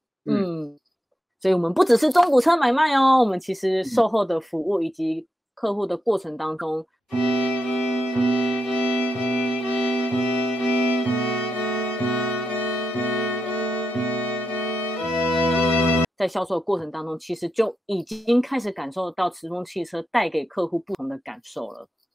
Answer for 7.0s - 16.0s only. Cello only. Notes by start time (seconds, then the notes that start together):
7.13 B2
8.15 B2
9.15 B2
10.12 B2
11.06 B2
12.00 B2
12.95 B2
13.95 B2
15.03 E2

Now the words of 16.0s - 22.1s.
在销售的过程当中，其实就已经开始感受到驰风汽车带给客户不同的感受了。